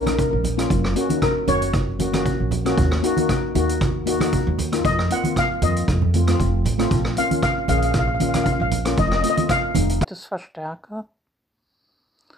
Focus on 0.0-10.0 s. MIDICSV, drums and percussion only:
0, 0, Header, 1, 2, 480
1, 0, Start_track
1, 0, Key_signature, -5, "minor"
1, 0, Tempo, 517241
1, 657, Time_signature, 4, 2, 24, 8
1, 9323, End_track
2, 0, Start_track
2, 0, Title_t, "Drums"
2, 60, Note_on_c, 9, 63, 57
2, 62, Note_on_c, 9, 37, 73
2, 62, Note_on_c, 9, 42, 55
2, 153, Note_off_c, 9, 63, 0
2, 155, Note_off_c, 9, 37, 0
2, 155, Note_off_c, 9, 42, 0
2, 172, Note_on_c, 9, 36, 73
2, 175, Note_on_c, 9, 42, 54
2, 265, Note_off_c, 9, 36, 0
2, 268, Note_off_c, 9, 42, 0
2, 408, Note_on_c, 9, 64, 56
2, 412, Note_on_c, 9, 42, 67
2, 501, Note_off_c, 9, 64, 0
2, 505, Note_off_c, 9, 42, 0
2, 545, Note_on_c, 9, 37, 69
2, 545, Note_on_c, 9, 42, 57
2, 638, Note_off_c, 9, 37, 0
2, 638, Note_off_c, 9, 42, 0
2, 652, Note_on_c, 9, 36, 85
2, 654, Note_on_c, 9, 42, 50
2, 745, Note_off_c, 9, 36, 0
2, 746, Note_off_c, 9, 42, 0
2, 783, Note_on_c, 9, 37, 71
2, 876, Note_off_c, 9, 37, 0
2, 889, Note_on_c, 9, 42, 70
2, 982, Note_off_c, 9, 42, 0
2, 1017, Note_on_c, 9, 63, 61
2, 1021, Note_on_c, 9, 42, 56
2, 1110, Note_off_c, 9, 63, 0
2, 1114, Note_off_c, 9, 42, 0
2, 1132, Note_on_c, 9, 36, 75
2, 1133, Note_on_c, 9, 37, 76
2, 1133, Note_on_c, 9, 42, 51
2, 1224, Note_off_c, 9, 36, 0
2, 1226, Note_off_c, 9, 37, 0
2, 1226, Note_off_c, 9, 42, 0
2, 1370, Note_on_c, 9, 63, 55
2, 1370, Note_on_c, 9, 64, 66
2, 1371, Note_on_c, 9, 42, 64
2, 1463, Note_off_c, 9, 63, 0
2, 1463, Note_off_c, 9, 64, 0
2, 1464, Note_off_c, 9, 42, 0
2, 1501, Note_on_c, 9, 42, 50
2, 1594, Note_off_c, 9, 42, 0
2, 1609, Note_on_c, 9, 37, 64
2, 1609, Note_on_c, 9, 42, 47
2, 1611, Note_on_c, 9, 36, 90
2, 1702, Note_off_c, 9, 37, 0
2, 1702, Note_off_c, 9, 42, 0
2, 1703, Note_off_c, 9, 36, 0
2, 1850, Note_on_c, 9, 42, 72
2, 1856, Note_on_c, 9, 63, 60
2, 1943, Note_off_c, 9, 42, 0
2, 1949, Note_off_c, 9, 63, 0
2, 1981, Note_on_c, 9, 63, 62
2, 1982, Note_on_c, 9, 37, 76
2, 1982, Note_on_c, 9, 42, 53
2, 2074, Note_off_c, 9, 63, 0
2, 2075, Note_off_c, 9, 37, 0
2, 2075, Note_off_c, 9, 42, 0
2, 2093, Note_on_c, 9, 36, 68
2, 2094, Note_on_c, 9, 42, 47
2, 2186, Note_off_c, 9, 36, 0
2, 2187, Note_off_c, 9, 42, 0
2, 2330, Note_on_c, 9, 64, 65
2, 2335, Note_on_c, 9, 42, 59
2, 2422, Note_off_c, 9, 64, 0
2, 2428, Note_off_c, 9, 42, 0
2, 2467, Note_on_c, 9, 37, 67
2, 2467, Note_on_c, 9, 42, 50
2, 2560, Note_off_c, 9, 37, 0
2, 2560, Note_off_c, 9, 42, 0
2, 2575, Note_on_c, 9, 36, 96
2, 2577, Note_on_c, 9, 42, 50
2, 2668, Note_off_c, 9, 36, 0
2, 2670, Note_off_c, 9, 42, 0
2, 2705, Note_on_c, 9, 37, 74
2, 2798, Note_off_c, 9, 37, 0
2, 2817, Note_on_c, 9, 42, 70
2, 2910, Note_off_c, 9, 42, 0
2, 2940, Note_on_c, 9, 63, 71
2, 2945, Note_on_c, 9, 42, 55
2, 3033, Note_off_c, 9, 63, 0
2, 3038, Note_off_c, 9, 42, 0
2, 3054, Note_on_c, 9, 37, 73
2, 3054, Note_on_c, 9, 42, 50
2, 3055, Note_on_c, 9, 36, 81
2, 3147, Note_off_c, 9, 36, 0
2, 3147, Note_off_c, 9, 37, 0
2, 3147, Note_off_c, 9, 42, 0
2, 3296, Note_on_c, 9, 42, 69
2, 3297, Note_on_c, 9, 63, 59
2, 3297, Note_on_c, 9, 64, 60
2, 3389, Note_off_c, 9, 42, 0
2, 3390, Note_off_c, 9, 63, 0
2, 3390, Note_off_c, 9, 64, 0
2, 3427, Note_on_c, 9, 42, 60
2, 3520, Note_off_c, 9, 42, 0
2, 3537, Note_on_c, 9, 36, 95
2, 3537, Note_on_c, 9, 37, 64
2, 3537, Note_on_c, 9, 42, 51
2, 3630, Note_off_c, 9, 36, 0
2, 3630, Note_off_c, 9, 37, 0
2, 3630, Note_off_c, 9, 42, 0
2, 3774, Note_on_c, 9, 42, 75
2, 3867, Note_off_c, 9, 42, 0
2, 3902, Note_on_c, 9, 63, 62
2, 3907, Note_on_c, 9, 37, 73
2, 3907, Note_on_c, 9, 42, 56
2, 3995, Note_off_c, 9, 63, 0
2, 3999, Note_off_c, 9, 37, 0
2, 3999, Note_off_c, 9, 42, 0
2, 4015, Note_on_c, 9, 42, 53
2, 4017, Note_on_c, 9, 36, 70
2, 4108, Note_off_c, 9, 42, 0
2, 4109, Note_off_c, 9, 36, 0
2, 4255, Note_on_c, 9, 64, 58
2, 4258, Note_on_c, 9, 42, 68
2, 4348, Note_off_c, 9, 64, 0
2, 4351, Note_off_c, 9, 42, 0
2, 4385, Note_on_c, 9, 37, 64
2, 4385, Note_on_c, 9, 42, 60
2, 4478, Note_off_c, 9, 37, 0
2, 4478, Note_off_c, 9, 42, 0
2, 4497, Note_on_c, 9, 36, 91
2, 4500, Note_on_c, 9, 42, 56
2, 4590, Note_off_c, 9, 36, 0
2, 4592, Note_off_c, 9, 42, 0
2, 4629, Note_on_c, 9, 37, 66
2, 4722, Note_off_c, 9, 37, 0
2, 4737, Note_on_c, 9, 42, 74
2, 4829, Note_off_c, 9, 42, 0
2, 4860, Note_on_c, 9, 63, 62
2, 4867, Note_on_c, 9, 42, 52
2, 4953, Note_off_c, 9, 63, 0
2, 4960, Note_off_c, 9, 42, 0
2, 4977, Note_on_c, 9, 36, 74
2, 4980, Note_on_c, 9, 37, 74
2, 4980, Note_on_c, 9, 42, 57
2, 5070, Note_off_c, 9, 36, 0
2, 5073, Note_off_c, 9, 37, 0
2, 5073, Note_off_c, 9, 42, 0
2, 5214, Note_on_c, 9, 42, 75
2, 5215, Note_on_c, 9, 63, 54
2, 5215, Note_on_c, 9, 64, 58
2, 5307, Note_off_c, 9, 42, 0
2, 5308, Note_off_c, 9, 63, 0
2, 5308, Note_off_c, 9, 64, 0
2, 5350, Note_on_c, 9, 42, 58
2, 5442, Note_off_c, 9, 42, 0
2, 5456, Note_on_c, 9, 36, 91
2, 5458, Note_on_c, 9, 37, 65
2, 5458, Note_on_c, 9, 42, 53
2, 5549, Note_off_c, 9, 36, 0
2, 5551, Note_off_c, 9, 37, 0
2, 5551, Note_off_c, 9, 42, 0
2, 5586, Note_on_c, 9, 64, 56
2, 5678, Note_off_c, 9, 64, 0
2, 5695, Note_on_c, 9, 42, 66
2, 5702, Note_on_c, 9, 63, 53
2, 5788, Note_off_c, 9, 42, 0
2, 5795, Note_off_c, 9, 63, 0
2, 5824, Note_on_c, 9, 37, 77
2, 5824, Note_on_c, 9, 42, 53
2, 5917, Note_off_c, 9, 37, 0
2, 5917, Note_off_c, 9, 42, 0
2, 5936, Note_on_c, 9, 36, 68
2, 5940, Note_on_c, 9, 42, 50
2, 6028, Note_off_c, 9, 36, 0
2, 6032, Note_off_c, 9, 42, 0
2, 6175, Note_on_c, 9, 42, 66
2, 6175, Note_on_c, 9, 64, 58
2, 6268, Note_off_c, 9, 42, 0
2, 6268, Note_off_c, 9, 64, 0
2, 6304, Note_on_c, 9, 37, 69
2, 6304, Note_on_c, 9, 42, 52
2, 6397, Note_off_c, 9, 37, 0
2, 6397, Note_off_c, 9, 42, 0
2, 6413, Note_on_c, 9, 36, 93
2, 6414, Note_on_c, 9, 42, 49
2, 6505, Note_off_c, 9, 36, 0
2, 6507, Note_off_c, 9, 42, 0
2, 6539, Note_on_c, 9, 37, 74
2, 6632, Note_off_c, 9, 37, 0
2, 6651, Note_on_c, 9, 42, 67
2, 6743, Note_off_c, 9, 42, 0
2, 6783, Note_on_c, 9, 63, 67
2, 6784, Note_on_c, 9, 42, 53
2, 6876, Note_off_c, 9, 63, 0
2, 6877, Note_off_c, 9, 42, 0
2, 6891, Note_on_c, 9, 36, 75
2, 6891, Note_on_c, 9, 37, 74
2, 6891, Note_on_c, 9, 42, 53
2, 6984, Note_off_c, 9, 36, 0
2, 6984, Note_off_c, 9, 37, 0
2, 6984, Note_off_c, 9, 42, 0
2, 7129, Note_on_c, 9, 63, 57
2, 7129, Note_on_c, 9, 64, 63
2, 7133, Note_on_c, 9, 42, 67
2, 7222, Note_off_c, 9, 63, 0
2, 7222, Note_off_c, 9, 64, 0
2, 7225, Note_off_c, 9, 42, 0
2, 7259, Note_on_c, 9, 42, 52
2, 7352, Note_off_c, 9, 42, 0
2, 7365, Note_on_c, 9, 37, 64
2, 7365, Note_on_c, 9, 42, 57
2, 7369, Note_on_c, 9, 36, 96
2, 7458, Note_off_c, 9, 37, 0
2, 7458, Note_off_c, 9, 42, 0
2, 7462, Note_off_c, 9, 36, 0
2, 7607, Note_on_c, 9, 63, 57
2, 7610, Note_on_c, 9, 42, 68
2, 7700, Note_off_c, 9, 63, 0
2, 7703, Note_off_c, 9, 42, 0
2, 7738, Note_on_c, 9, 37, 72
2, 7738, Note_on_c, 9, 42, 53
2, 7740, Note_on_c, 9, 63, 65
2, 7831, Note_off_c, 9, 37, 0
2, 7831, Note_off_c, 9, 42, 0
2, 7833, Note_off_c, 9, 63, 0
2, 7849, Note_on_c, 9, 36, 72
2, 7849, Note_on_c, 9, 42, 58
2, 7942, Note_off_c, 9, 36, 0
2, 7942, Note_off_c, 9, 42, 0
2, 8086, Note_on_c, 9, 42, 71
2, 8088, Note_on_c, 9, 64, 61
2, 8179, Note_off_c, 9, 42, 0
2, 8181, Note_off_c, 9, 64, 0
2, 8216, Note_on_c, 9, 37, 69
2, 8216, Note_on_c, 9, 42, 53
2, 8309, Note_off_c, 9, 37, 0
2, 8309, Note_off_c, 9, 42, 0
2, 8327, Note_on_c, 9, 42, 54
2, 8330, Note_on_c, 9, 36, 91
2, 8420, Note_off_c, 9, 42, 0
2, 8422, Note_off_c, 9, 36, 0
2, 8459, Note_on_c, 9, 37, 73
2, 8551, Note_off_c, 9, 37, 0
2, 8570, Note_on_c, 9, 42, 81
2, 8663, Note_off_c, 9, 42, 0
2, 8698, Note_on_c, 9, 42, 56
2, 8700, Note_on_c, 9, 63, 71
2, 8790, Note_off_c, 9, 42, 0
2, 8793, Note_off_c, 9, 63, 0
2, 8808, Note_on_c, 9, 37, 80
2, 8808, Note_on_c, 9, 42, 60
2, 8809, Note_on_c, 9, 36, 77
2, 8901, Note_off_c, 9, 37, 0
2, 8901, Note_off_c, 9, 42, 0
2, 8902, Note_off_c, 9, 36, 0
2, 9045, Note_on_c, 9, 63, 62
2, 9045, Note_on_c, 9, 64, 74
2, 9048, Note_on_c, 9, 42, 80
2, 9137, Note_off_c, 9, 63, 0
2, 9137, Note_off_c, 9, 64, 0
2, 9141, Note_off_c, 9, 42, 0
2, 9182, Note_on_c, 9, 42, 61
2, 9275, Note_off_c, 9, 42, 0
2, 9291, Note_on_c, 9, 36, 88
2, 9294, Note_on_c, 9, 37, 67
2, 9294, Note_on_c, 9, 42, 52
2, 9323, Note_off_c, 9, 36, 0
2, 9323, Note_off_c, 9, 37, 0
2, 9323, Note_off_c, 9, 42, 0
2, 9323, End_track
0, 0, End_of_file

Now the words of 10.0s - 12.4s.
das verstärke.